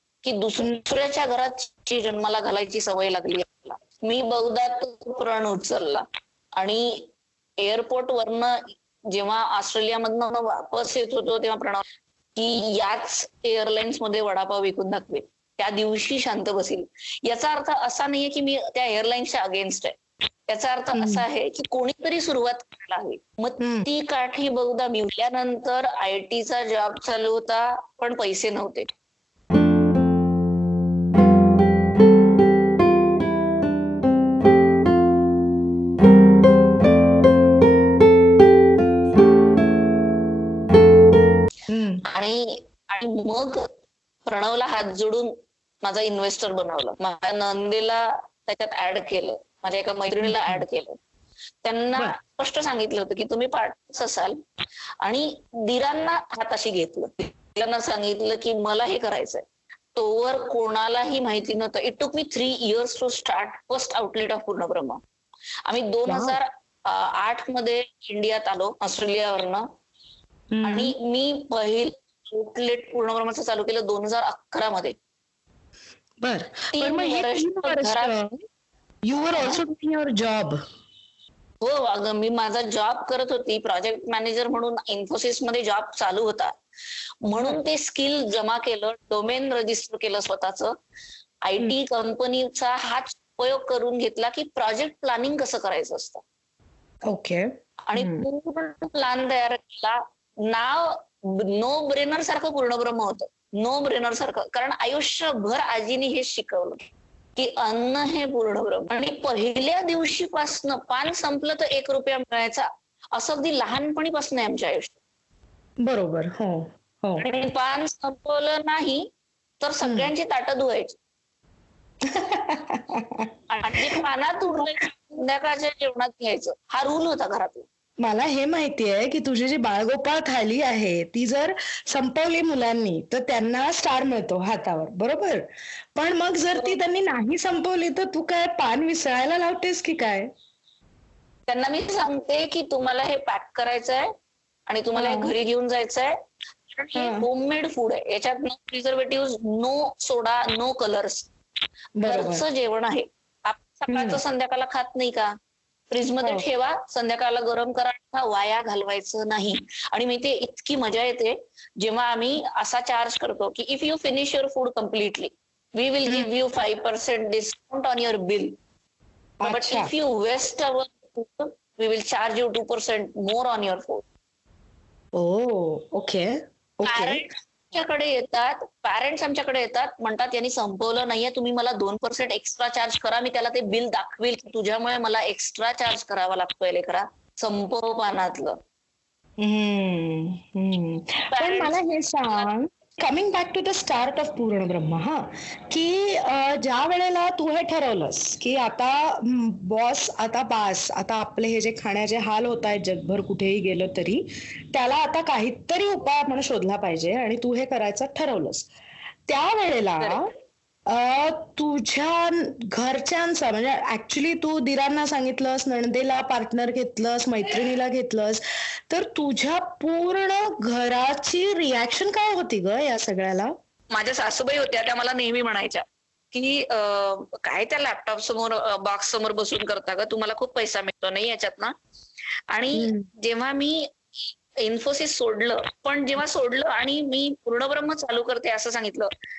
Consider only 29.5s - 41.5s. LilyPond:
\new Staff \with { instrumentName = "Nylon-string guitar" } { \time 3/4 \key f \major \tempo 4 = 75 << { d'8 c'4. f'8 g'8 | a'8 g'8 f'8 e'8 d'8 c'8 | g'8 f'4. bes'8 c''8 | d''8 c''8 bes'8 a'8 g'8 f'8 |
\key a \phrygian g'8 e'4. a'8 bes'8 | } \\ { <f, f a>2 <f, g b>4 | <e, g c'>2. | <f, a c'>2 <e, g c'>4 | <f, a c'>2. |
<e, a cis'>2 <f, a d'>4 | } >> }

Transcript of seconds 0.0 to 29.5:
की दुसऱ्याच्या घरात जन्माला घालायची सवय लागली आपल्याला. मी बहुधा तो प्रण उचलला आणि एअरपोर्ट वरनं जेव्हा ऑस्ट्रेलियामधनं वापस येत होतो तेव्हा प्रणव की याच एअरलाइन्समध्ये वडापाव विकून दाखवेल त्या दिवशी शांत बसेल याचा अर्थ असा नाहीये की मी त्या एअरलाईन्सच्या अगेन्स्ट आहे. याचा अर्थ. असा आहे की कोणीतरी सुरुवात करायला हवी. मग. ती काठी बहुधा मिळाल्यानंतर आय टीचा जॉब चालू होता पण पैसे नव्हते.